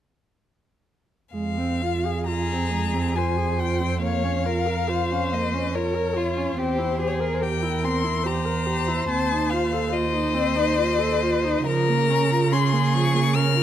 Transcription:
1.34 F2 G#3 F5
1.58 C4
1.82 F4
2.06 G#4
2.27 F4 G#4 A#5
2.52 C4
2.73 G#3
2.94 C4
3.15 F4 C5 G#5
3.38 G#4
3.59 F4 G5
3.81 C4
4.02 A#3 C#5 F5
4.24 C#4
4.46 F4 A#4
4.67 A#4
4.89 F4 C5
5.12 C#4
5.33 A#3 D#5
5.54 C#4
5.75 F4 A#4 C#5
5.95 A#4
6.15 F4
6.37 C#4
6.57 E2 C4 G4 C5
6.78 E4
6.99 G4 G#4
7.07 C#5
7.15 C5
7.20 A#4
7.25 A#4
7.34 C5
7.40 G4 A#4 G5
7.63 E4
7.84 C4 C6
8.04 E4
8.23 G4 C5 A#5
8.45 A#4
8.66 G4
8.88 E4
9.09 D#2 C4 A5
9.32 D#4
9.50 F4 F5
9.73 A4
9.92 F4 C5 D#5
10.13 D#4
10.34 C4
10.56 D#4
10.77 F4
10.99 A4
11.22 F4
11.45 D#4
11.67 C#3 F3 A#4 A#5
11.89 A#3
12.10 C#4
12.31 F4
12.52 C#4 G#4 C6
12.73 A#3
12.94 F3 C#6
13.15 A#3
13.34 C#4 A#4 F6
13.55 F4

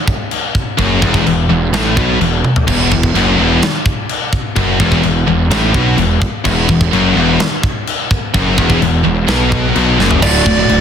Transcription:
0.08 kick
0.31 china
0.55 kick
0.78 F#1 F#2, kick, china
1.02 E1 E2, kick
1.14 kick
1.26 E1 E2, china
1.49 E1 E2
1.72 A1 A2, snare, china
1.97 B1 B2, kick
2.20 E1 E2, china
2.45 high tom
2.56 floor tom
2.67 E1 E2, kick, crash, china
2.92 E1 E2, kick
3.03 kick
3.14 F#1 F#2, china
3.38 E1 E2
3.62 snare, china
3.86 kick
4.09 china
4.33 kick
4.56 F#1 F#2, kick, china
4.80 E1 E2, kick
4.92 kick
5.03 E1 E2, china
5.27 E1 E2
5.50 A1 A2, snare, china
5.74 B1 B2, kick
5.97 E1 E2, china
6.22 kick
6.45 E1 E2, kick, crash, china
6.69 E1 E2, kick
6.81 kick
6.93 F#1 F#2, china
7.16 E1 E2
7.40 snare, china
7.63 kick
7.87 china
8.11 kick
8.34 F#1 F#2, kick, china
8.58 E1 E2, kick
8.70 kick
8.81 E1 E2, china
9.04 E1 E2
9.28 B1 B2, snare, china
9.52 kick
9.75 B1 B2, china
9.99 F#1 F#2, snare
10.11 floor tom
10.22 D1 D2 A2 D3 F#4 D5, kick, crash, china
10.46 D1 D2 A2, kick
10.58 D2 A2 F#4 D5
10.69 D1 D2 A2, china

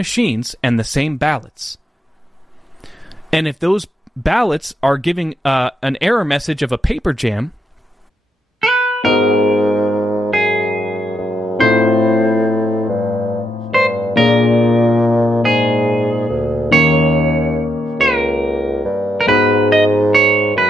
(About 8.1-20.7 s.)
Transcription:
8.63 B4
9.04 G#2 B3 D#4 F#4 G#4 A#4 D#5
10.33 F#2 G#4
11.18 F#2
11.59 A2 C4 D#4 F4 A4 C5 D#5
12.89 G2
13.73 G2 C5
14.16 A#2 A#3 D4 F4 G#4 A#4 C#5
14.24 D5
15.44 G#2 G#4
16.29 D2
16.71 D#2 D#3 A#3 C#4 D#4 G4 C#5
17.99 C#2 A#4
18.85 G2
19.21 A#4
19.26 G#2 G#3 B3 D#4 F#4 B4
19.72 D#5
20.15 C#5
20.56 F#2 B4

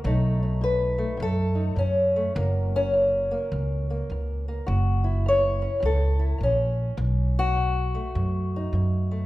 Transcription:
0.04 B1 B2 F#3 A3 D#4 A4
0.43 D#4
0.61 B2 B4
0.98 A3
1.17 F#2 B2
1.22 A4
1.55 D#4
1.76 F#2 B2 C#4
2.16 A3
2.35 F#1 F#2 F#3 A#3
2.76 C#4
2.94 F#2
3.31 A#3
3.52 C#2 F#2
3.90 A#3
4.10 C#2 F#2
4.48 A#3
4.67 F#1 F#2 F#4
5.04 E4
5.26 F#2 C#5
5.62 C#4
5.80 C#2 F#2
5.85 A4
6.19 E4
6.38 A#1 F#2
6.43 C#4
6.97 B1 B2
7.39 F#4
7.56 B2
7.95 A3
8.15 F#2 B2
8.56 D#4
8.73 F#2 B2
9.11 A3

